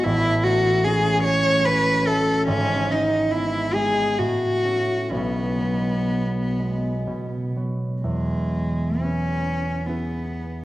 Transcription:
<<
  \new Staff \with { instrumentName = "Cello" } { \time 3/4 \key e \major \tempo 4 = 70 e'8 fis'8 gis'8 cis''8 b'8 a'8 | cis'8 dis'8 e'8 gis'8 fis'4 | b2~ b8 r8 | gis4 cis'4 b4 | }
  \new Staff \with { instrumentName = "Harp" } { \time 3/4 \key e \major <a,, a,>8 a8 cis'8 fis'8 cis'8 a8 | <gis,, gis,>8 gis8 b8 gis8 a,8 <a cis'>8 | <b,, b,>8 gis8 b8 gis8 b,8 <fis b>8 | e,4 <e' gis' b'>4 <e' gis' b'>4 | }
>>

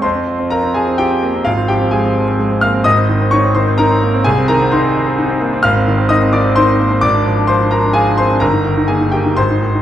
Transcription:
\new Staff \with { instrumentName = "Grand piano" } { \time 3/4 \key f \minor \tempo 4 = 129 << { <c'' c'''>4 <bes' bes''>8 <aes' aes''>8 <g' g''>4 | <f' f''>8 <g' g''>8 <aes' aes''>4 r8 <f'' f'''>8 | <ees'' ees'''>4 <des'' des'''>8 <c'' c'''>8 <bes' bes''>4 | <aes' aes''>8 <bes' bes''>8 <c'' c'''>4 r4 |
\key ees \major <f'' f'''>4 <ees'' ees'''>8 <d'' d'''>8 <c'' c'''>4 | <d'' d'''>4 <c'' c'''>8 <bes' bes''>8 <aes' aes''>8 <c'' c'''>8 | <bes' bes''>4 <aes' aes''>8 <g' g''>8 <c'' c'''>4 | } \\ { f,16 c'16 f16 c'16 f'16 c'16 f16 c'16 f'16 c'16 bes16 c'16 | aes,,16 c'16 f16 c'16 aes16 c'16 f16 c'16 aes16 c'16 bes16 c'16 | aes,,16 c'16 ees16 c'16 ees'16 c'16 ees16 c'16 ees'16 c'16 bes16 c'16 | c,16 c'16 ees16 c'16 ees'16 c'16 ees16 c'16 ees'16 c'16 bes16 c'16 |
aes,,16 c'16 ees16 c'16 ees'16 c'16 ees16 c'16 ees'16 c'16 bes16 c'16 | aes,,16 d'16 f16 d'16 f'16 d'16 f16 d'16 f'16 d'16 c'16 d'16 | g,,16 ees'16 ees16 ees'16 bes16 ees'16 ees16 ees'16 aes,,16 ees'16 ees16 ees'16 | } >> }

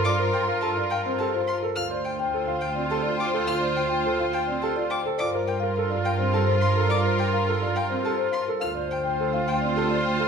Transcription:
<<
  \new Staff \with { instrumentName = "Violin" } { \time 3/4 \key g \minor \tempo 4 = 105 d'''16 r16 g''16 r16 a''16 r16 g''16 r16 a''16 r16 c'''16 r16 | f'''16 r16 g''16 r8. g''16 r16 a''16 r16 d'''16 r16 | f'''16 r16 g''16 r8. g''16 r16 a''16 r16 d'''16 r16 | d'''16 r16 g''16 r8. g''16 r16 a''16 r16 c'''16 r16 |
d'''16 r16 g''16 r8. g''16 r16 a''16 r16 c'''16 r16 | f'''16 r16 g''16 r8. g''16 r16 a''16 r8. | }
  \new Staff \with { instrumentName = "Marimba" } { \time 3/4 \key g \minor d''16 c''16 bes'16 f''16 bes'16 d''16 f''16 c''16 g'16 c''16 f''16 bes'16 | f''16 d''16 c''16 g''16 c''16 f''16 g''16 d''16 g'16 d''16 g''16 c''16 | f''16 d''16 c''16 g''16 c''16 f''16 g''16 d''16 g'16 d''16 g''16 c''16 | d''16 c''16 bes'16 f''16 bes'16 d''16 f''16 c''16 g'16 c''16 f''16 bes'16 |
d''16 c''16 bes'16 f''16 bes'16 d''16 f''16 c''16 g'16 c''16 f''16 bes'16 | f''16 d''16 c''16 g''16 c''16 f''16 g''16 d''16 g'16 d''16 g''16 c''16 | }
  \new Staff \with { instrumentName = "Grand piano" } { \time 3/4 \key g \minor f'16 bes'16 r16 bes'16 a'16 f'16 r16 c'16 a'16 f'16 r16 a'16 | f'16 c''16 r16 c''16 a'16 f'16 r16 c'16 a'16 f'16 r16 a'16 | f'16 c''16 r16 c''16 a'16 f'16 r16 c'16 a'16 f'16 r16 a'16 | f'16 bes'16 r16 bes'16 a'16 f'16 r16 c'16 a'16 r8 a'16 |
f'16 bes'16 r16 bes'16 a'16 f'16 r16 c'16 a'16 r8 a'16 | f'16 c''16 r16 c''16 a'16 f'16 r16 c'16 a'16 r8 a'16 | }
  \new Staff \with { instrumentName = "String section" } { \time 3/4 \key g \minor <f' bes'>2~ <f' bes'>8. r16 | <f' c''>2.~ | <f' c''>2~ <f' c''>8. r16 | <f' bes'>2.~ |
<f' bes'>2~ <f' bes'>8. r16 | <f' c''>2. | }
  \new Staff \with { instrumentName = "Oboe" } { \time 3/4 \key g \minor f'2~ f'8. r16 | f'2.~ | f'2~ f'8. r16 | f'2.~ |
f'2~ f'8. r16 | f'2. | }
  \new Staff \with { instrumentName = "Double bass section" } { \clef bass \time 3/4 \key g \minor g,2. | d,2.~ | d,2. | g,2.~ |
g,2. | d,2. | }
>>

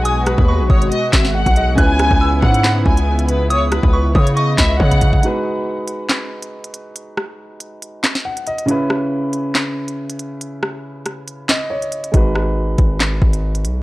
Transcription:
<<
  \new Staff \with { instrumentName = "Synth bell" } { \time 4/4 \key gis \minor \tempo 4 = 139 dis'''4 cis'''8 dis'''8 r2 | fis'''4 e'''4 b''2 | dis'''4 cis'''8 dis'''8 cis'''8 b''8 r4 | r1 |
r1 | r1 | r1 | r1 | }
  \new Staff \with { instrumentName = "Violin section" } { \time 4/4 \key gis \minor gis''8 b'4 cis''8 dis''8 e''8 fis''4 | gis''4. fis''4 gis''4 b'8 | cis''8 b'4 cis''8 dis''8 e''8 fis''4 | r1 |
r1 | r1 | r1 | r1 | }
  \new Staff \with { instrumentName = "Grand piano" } { \time 4/4 \key gis \minor << { r2. fis''8 dis''8 | r1 | r2 r8 dis''8 cis''4 | r1 |
r2. fis''8 dis''8 | r1 | r2 r8 dis''8 cis''4 | r1 | } \\ { <gis dis' fis' b'>1 | <cis cis' e' b'>1~ | <cis cis' e' b'>1 | <gis dis' fis' b'>1~ |
<gis dis' fis' b'>1 | <cis cis' e' b'>1~ | <cis cis' e' b'>1 | <gis dis' fis' b'>1 | } >> }
  \new Staff \with { instrumentName = "Analog synth pad" } { \time 4/4 \key gis \minor <b, gis fis'>1 | <cis b e'>1~ | <cis b e'>1 | r1 |
r1 | r1 | r1 | r1 | }
  \new Staff \with { instrumentName = "808-style bass" } { \clef bass \time 4/4 \key gis \minor b,,8. dis,8 ais,,16 gis,,8 r8 gis,,8. b,,8. | cis,8. cis,8. gis,4 cis,4.~ | cis,8. cis,8. cis4 cis,8 cis4 | r1 |
r1 | r1 | r1 | gis,,4. gis,,4 gis,,4 b,,8 | }
  \new DrumStaff \with { instrumentName = "Drums" } \drummode { \time 4/4 hh8 <hh ss>16 bd16 r8 bd16 hh16 hh8 <hc bd sn>16 sn16 r16 <hh bd>16 hh8 | <hh bd>8 <hh ss>16 bd16 r8 <bd ss>16 hh16 <hc hh sn>8 bd16 hh16 r16 hh16 hh8 | hh8 <hh ss>16 bd16 r8 bd16 hh16 hh8 <hc bd sn>8 bd16 <hh bd>16 <hh bd>16 bd16 | hh4 r8 hh8 <hc hh sn>8. hh16 r16 hh16 hh8 |
hh8 ss8 r8 hh8 hh8 <hc hh sn>16 sn16 r16 hh16 hh16 hh16 | hh8 ss8 r8 hh8 <hc hh sn>8. hh16 r16 hh16 hh8 | hh8 ss8 r8 <hh ss>8 hh8 <hc hh sn>8 r16 hh16 hh16 hh16 | <hh bd>8 ss8 r8 <hh bd>8 <hc hh sn>8 bd16 hh16 r16 hh16 hh8 | }
>>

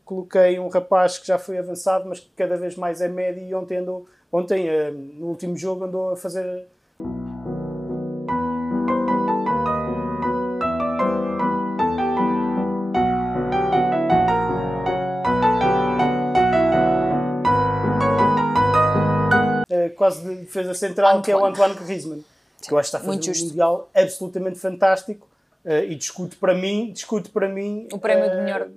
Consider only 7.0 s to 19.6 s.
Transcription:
<<
  \new Staff \with { instrumentName = "Grand piano" } { \time 3/4 \key b \phrygian \tempo 4 = 158 <e' b'>2 r4 | <b' b''>4. <c'' c'''>8 <b' b''>8 <a' a''>8 | <b' b''>8 <dis'' dis'''>4. <b' b''>4 | <e'' e'''>8 <d'' d'''>8 <c'' c'''>4 <b' b''>4 |
<a' a''>8 <g' g''>8 <b' b''>4. r8 | <fis' fis''>4. <g' g''>8 <fis' fis''>8 <e' e''>8 | <fis' fis''>8 <ais' ais''>4. <fis' fis''>4 | <b' b''>8 <a' a''>8 <g' g''>4 <fis' fis''>4 |
<fis' fis''>8 <e' e''>8 <fis' fis''>4. r8 | \key gis \minor <b' b''>4. <cis'' cis'''>8 <b' b''>8 <ais' ais''>8 | <b' b''>8 <dis'' dis'''>4. <fis'' fis'''>4 | }
  \new Staff \with { instrumentName = "Grand piano" } { \clef bass \time 3/4 \key b \phrygian b,,4 <dis fis b>4 <dis fis b>4 | e,4 <e g b>4 <e g b>4 | dis,4 <fis b>4 <fis b>4 | e,4 <e g b>4 <e g b>4 |
e,4 <e g b>4 <e g b>4 | b,,4 <d fis b>4 <d fis b>4 | ais,,4 <cis fis cis'>4 <cis fis cis'>4 | b,,4 <d fis b>4 <d fis b>4 |
b,,4 <d fis b>4 <d fis b>4 | \key gis \minor gis,,4 <dis gis b>4 <dis gis b>4 | gis,,4 <dis gis b>4 <dis gis b>4 | }
>>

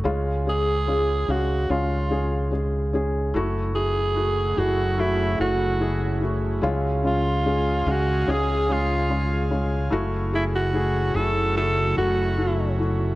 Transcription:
<<
  \new Staff \with { instrumentName = "Alto saxophone" } { \time 4/4 \key fis \minor \tempo 4 = 73 r8 gis'4 fis'8 eis'4 r4 | r8 gis'4 fis'8 e'8 fis'4 r8 | r8 eis'4 fis'8 gis'8 eis'4 r8 | r8 e'16 fis'8. a'8 a'8 fis'4 r8 | }
  \new Staff \with { instrumentName = "Felt piano" } { \time 4/4 \key fis \minor <gis cis' eis'>8 <gis cis' gis'>8 <gis cis' eis'>8 <gis cis' eis''>8 <gis cis' eis'>8 <gis cis' gis'>8 <gis cis' gis'>8 <gis cis' gis'>8 | <a e' fis'>8 <a e' fis'>8 <a e' fis'>8 <a e' gis'>8 <a e' fis'>8 <a e' a'>8 <a e' gis'>8 <a e' fis'>8 | <gis cis' eis'>8 <gis cis' eis'>8 <gis cis' gis'>8 <gis cis' eis''>8 <gis cis' gis'>8 <gis cis' eis'>8 <gis cis' eis'>8 <gis cis' eis'>8 | <a e' fis'>8 <a e' gis'>8 <a e' gis'>8 <a e' fis'>8 <a e' a'>8 <a e' fis'>8 <a e' fis'>8 <a e' fis'>8 | }
  \new Staff \with { instrumentName = "Felt piano" } { \clef bass \time 4/4 \key fis \minor cis4. r2 r8 | r1 | cis4. r2 r8 | r1 | }
  \new Staff \with { instrumentName = "Analog synth pad" } { \time 4/4 \key fis \minor << { r1 | <fis a e' fis'>1 | <gis gis' eis''>1 | <fis a e' fis'>1 | } \\ { r1 | cis1~ | cis1 | cis1 | } >> }
  \new Staff \with { instrumentName = "Fingered electric bass" } { \clef bass \time 4/4 \key fis \minor cis,4. cis,8 cis,2 | fis,,4. fis,,4 fis,,4. | cis,4. cis,8 cis,2 | fis,,4. fis,,4 fis,,4. | }
>>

